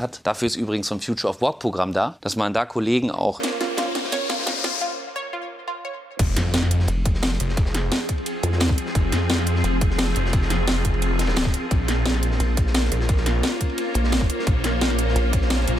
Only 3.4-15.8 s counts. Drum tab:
CC |----------------|----------------|x---------------|----------------|
RD |x-x-x-x-x-x-x-x-|----------------|x-x-x-x-x-x-x-x-|x-x-x-xxx-x-x-x-|
HH |x-x-x-x-x-x-x-x-|----------------|x-x-x-x-x-x-x-x-|x-x-x-x-x-x-x-x-|
SD |o-o-o-ooo-oooooo|----------------|--o-oo-o---ooo-o|-oo-o------oo--o|
BD |----------------|----------------|o---------o-----|o-----o------o--|

CC |----------------|----------------|----------------|----------------|
RD |x-x-x-x-x-x-x-x-|x-x-x-xxx-xxxx--|x-x-x-x-x-x-x-x-|x-x-x-xxx-x-x-x-|
HH |x-x-x-x-x-x-x-x-|x-x-x-x-x-x-x-x-|x-x-x-x-x-x-x-x-|x-x-x-x-x-x-x-x-|
SD |--o-oo-o---ooo-o|-oo-o-----oooo--|--o-oo-o---ooo-o|-oo-o------oo--o|
BD |o---------o-----|o-----o------o--|o---------o-----|o-----o------o--|

CC |----------------|
RD |x-x-x-x-x-x-x-x-|
HH |x-x-x-x-x-x-x-x-|
SD |--o-oo-o---ooo--|
BD |o---------o-----|